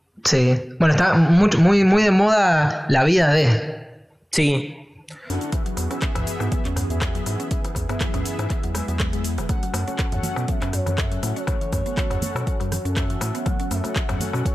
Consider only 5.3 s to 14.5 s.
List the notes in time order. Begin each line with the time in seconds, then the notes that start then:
Already playing: D3 A3 D4 E4 F#4 A4 F#5
5.41 closed hi-hat, cabasa
5.52 E3 B3 G#4 E5, kick, closed hi-hat, darbuka tek, cabasa
5.66 F#3, closed hi-hat, cabasa
5.77 E2, open hi-hat, darbuka ka, cabasa
5.91 B3 C#4 G#4 E5, closed hi-hat, darbuka tek, cabasa
6.02 kick, cross-stick, clap, closed hi-hat, cabasa
6.15 C#2 E3 B3 G#4 E5, closed hi-hat, mid tom, darbuka tek, cabasa
6.27 open hi-hat, cabasa
6.40 G#2 B3, darbuka ka, darbuka tek, cabasa
6.52 F#3 B3 G#4 E5, kick, closed hi-hat, cabasa
6.65 E2 C#4, clap, closed hi-hat, cabasa
6.76 cross-stick, mid tom, open hi-hat, darbuka tek, cabasa
6.90 E2 B3 G#4 E5, closed hi-hat, cabasa
7.01 kick, cross-stick, clap, closed hi-hat, darbuka tek, cabasa
7.15 F#3, closed hi-hat, cabasa
7.26 G#2 B3 G#4 E5, open hi-hat, darbuka tek, cabasa
7.40 C#4, closed hi-hat, cabasa
7.51 B3 E4 G#4 E5, kick, closed hi-hat, cabasa
7.64 E3, closed hi-hat, darbuka tek, cabasa
7.75 E2, kick, open hi-hat, darbuka ka, cabasa
7.89 B3 G#4 E5, closed hi-hat, mid tom, darbuka tek, cabasa
8.01 F#3, kick, cross-stick, clap, closed hi-hat, cabasa
8.14 C#2 B3 C#4 G#4 E5, closed hi-hat, mid tom, darbuka tek, cabasa
8.25 open hi-hat, cabasa
8.39 G#2, closed hi-hat, darbuka ka, cabasa
8.50 B3 G#4 E5, kick, clap, closed hi-hat, darbuka tek, cabasa
8.63 E2 F#3, closed hi-hat, cabasa
8.75 G#3 B3 G#4 E5, cross-stick, open hi-hat, darbuka tek, cabasa
8.88 E2 F#3 B3 G#4 E5, closed hi-hat, cabasa
9.00 G#3, kick, cross-stick, clap, closed hi-hat, darbuka tek, cabasa
9.13 G#3 B3 G#4 E5, closed hi-hat, cabasa
9.24 open hi-hat, cabasa
9.38 E1 F#3, closed hi-hat, darbuka tek, cabasa
9.49 F#3 C#4 F#4 A4 F#5, kick, closed hi-hat, darbuka tek, high conga, cabasa
9.63 F#3, closed hi-hat, cabasa
9.74 F#2 F#5, open hi-hat, darbuka ka, darbuka tek, high conga, cabasa
9.87 C#4 A4 F#5, closed hi-hat, high conga, cabasa
9.99 kick, cross-stick, clap, closed hi-hat, darbuka tek, cabasa
10.12 E2 E3 C#4 A4 F#5, closed hi-hat, mid tom, cabasa
10.23 open hi-hat, high conga, low conga, cabasa
10.36 B2 B3, darbuka ka, darbuka tek, cabasa
10.48 F#3 C#4 A4 E5 F#5, kick, closed hi-hat, cabasa
10.62 F#2 C#4, clap, closed hi-hat, darbuka tek, cabasa
10.73 C#5, cross-stick, mid tom, open hi-hat, cabasa
10.86 F#2 C#4 A4 F#5, closed hi-hat, darbuka tek, low conga, cabasa
10.98 E5, kick, cross-stick, clap, closed hi-hat, cabasa
11.12 F#3, closed hi-hat, cabasa
11.23 A2 C#4 A4 F#5, open hi-hat, darbuka tek, high conga, cabasa
11.36 C#4 C#5, closed hi-hat, cabasa
11.47 C#4 A4 F#5, kick, closed hi-hat, darbuka tek, high conga, cabasa
11.61 E3, closed hi-hat, cabasa
11.73 F#2, kick, open hi-hat, high conga, darbuka tek, cabasa
11.86 B3 C#4 A4 F#5, closed hi-hat, high conga, cabasa
11.97 F#3, kick, cross-stick, clap, closed hi-hat, cabasa
12.11 E2 C#4 A4 F#5, closed hi-hat, mid tom, darbuka tek, cabasa
12.22 open hi-hat, high conga, low conga, cabasa
12.35 B2, darbuka ka, darbuka tek, cabasa
12.47 C#4 A4 F#5, kick, closed hi-hat, cabasa
12.60 F#2 F#3, closed hi-hat, darbuka tek, cabasa
12.72 cross-stick, open hi-hat, low conga, cabasa
12.85 F#2 C#4 A4 F#5, closed hi-hat, cabasa
12.97 E5, kick, cross-stick, clap, closed hi-hat, darbuka tek, cabasa
13.10 E3, closed hi-hat, cabasa
13.21 A2 C#4 A4 F#5, open hi-hat, darbuka tek, high conga, cabasa
13.35 B3, closed hi-hat, cabasa
13.46 F#3 C#4 A4 F#5, kick, closed hi-hat, darbuka tek, high conga, cabasa
13.60 C#4, closed hi-hat, cabasa
13.71 F#2 E5, open hi-hat, darbuka ka, high conga, cabasa
13.84 C#4 A4 F#5, closed hi-hat, darbuka tek, high conga, cabasa
13.96 kick, cross-stick, clap, closed hi-hat, cabasa
14.09 E2 F#3 C#4 A4 F#5, closed hi-hat, mid tom, darbuka tek, cabasa
14.20 open hi-hat, high conga, low conga, cabasa
14.33 B2 C#4, darbuka ka, darbuka tek, cabasa
14.45 C#4 A4 C#5 F#5, kick, closed hi-hat, cabasa